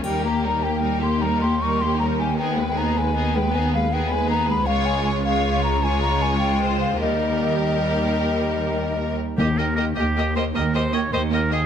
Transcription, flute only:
\new Staff \with { instrumentName = "Flute" } { \time 12/8 \key ees \mixolydian \tempo 4. = 103 g''8 bes''8 bes''8 g''4 c'''8 bes''8 c'''8 des'''8 c'''8 bes''8 aes''8 | g''8. g''16 bes''8 aes''4 g''8 aes''8 f''8 g''8 aes''8 bes''8 ces'''8 | f''8 aes''8 aes''8 f''4 bes''8 aes''8 bes''8 aes''8 g''4 f''8 | ees''1~ ees''4. r8 |
r1. | }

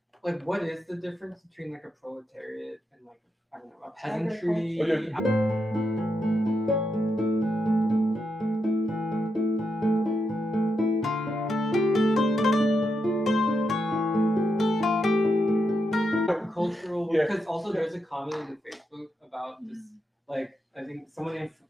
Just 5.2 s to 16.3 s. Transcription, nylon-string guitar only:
\new Staff \with { instrumentName = "Nylon-string guitar" } { \time 12/8 \key d \minor \tempo 4. = 43 << { c''4. cis''2. r4. | r1. | } \\ { a,16 a16 <a e'>16 e16 a16 <a e'>16 e16 a16 <a e'>16 e16 a16 <a e'>16 e16 a16 <a e'>16 e16 a16 <a e'>16 e16 a16 <a e'>16 e16 a16 <a e'>16 | d16 d'16 a16 f'16 a16 d'16 a16 d'16 a16 f'16 a16 d'16 e16 e'16 a16 g'16 a16 e'16 a16 e'16 a16 g'16 a16 e'16 | } >> }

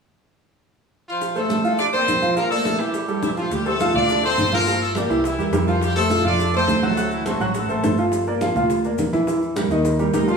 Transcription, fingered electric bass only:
\new Staff \with { instrumentName = "Fingered electric bass" } { \clef bass \time 4/4 \key d \minor \tempo 4 = 208 r1 | r1 | r1 | d,4. d,4. g,,4~ |
g,,4. c,4 e,8 f,4~ | f,4. f,4. d,4~ | d,4. a,,4 a,,8 g,,4~ | g,,4. d,4. e,4~ |
e,4. ees,4. d,4 | }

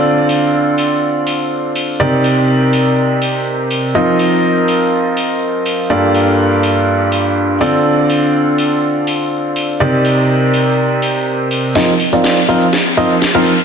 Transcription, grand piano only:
\new Staff \with { instrumentName = "Grand piano" } { \time 4/4 \key c \dorian \tempo 4 = 123 <d c' d' f' a' d''>1 | <c c' ees' g' bes' d''>1 | <f c' ees' f' bes' ees''>1 | <g, bes f' g' a' d''>2.~ <g, bes f' g' a' d''>8 <d c' d' f' a' d''>8~ |
<d c' d' f' a' d''>1 | <c c' ees' g' bes' d''>1 | <f c' ees' f' bes' ees''>16 r8 <f c' ees' f' bes' d''>8 r16 <f c' ees' f' bes' f''>16 r8. <f c' ees' f' bes' ees''>16 r8 <f c' ees' f' bes' f''>16 r8 | }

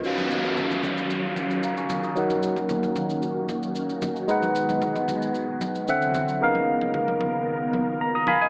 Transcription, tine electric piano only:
\new Staff \with { instrumentName = "Tine electric piano" } { \time 4/4 \key ees \minor \tempo 4 = 113 << { r2. <f'' bes''>16 <aes'' des'''>8 <bes'' ees'''>16~ | <bes'' ees'''>16 r2. r8. | r1 | r2. bes''16 <bes'' ees'''>16 <f'' aes'' ces'''>16 <ees'' aes''>16 | } \\ { <ees des' ges' f''>1 | <ges ees' bes' ges''>1 | <aes ees' ces'' ges''>2. <d c' e'' fis''>4 | <des ces' ees' bes' f''>1 | } >> }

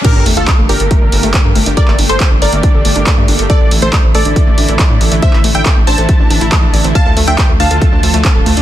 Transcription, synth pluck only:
\new Staff \with { instrumentName = "Synth pluck" } { \time 4/4 \key g \dorian \tempo 4 = 139 <g' bes'>8 r16 <f' a'>8 r16 <g' bes'>2~ <g' bes'>16 r16 | <bes' d''>8 r16 <a' c''>8 r16 <bes' d''>2~ <bes' d''>16 r16 | <a' d''>8 r16 <a' c''>8 r16 <a' d''>2~ <a' d''>16 r16 | <c'' e''>8 r16 <e'' g''>8 r16 <c'' a''>2~ <c'' a''>16 r16 |
<f'' a''>8 r16 <e'' g''>8 r16 <f'' a''>2~ <f'' a''>16 r16 | }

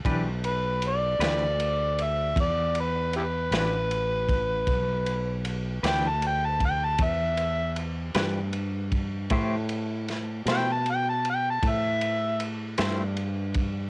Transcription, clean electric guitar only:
\new Staff \with { instrumentName = "Clean electric guitar" } { \time 12/8 \key e \minor \tempo 4. = 52 <e d' g' b'>8 r4 <e d' g' b'>8 r2 r8 <e d' g' b'>8 r4 | r4. <e d' g' b'>8 r2 r8 <e d' g' b'>8 r4 | <a e' g' c''>8 r4 <a e' g' c''>8 r2 r8 <a e' g' c''>8 r4 | }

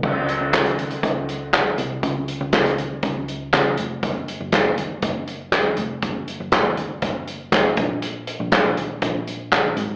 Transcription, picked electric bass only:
\new Staff \with { instrumentName = "Picked electric bass" } { \clef bass \time 4/4 \key des \major \tempo 4 = 120 des,8. des,16 des,4 des,4. c,8 | des,8. des,16 des,4 des,4 des,8 f,,8 | ges,,8. ges,,16 ges,,4 ges,,4. f,,8 | ges,,8. ges,,16 ges,,4 ges,,4 ges,,8 bes,,8~ |
bes,,8. bes,,16 bes,,4 bes,,4. aes,,8 | }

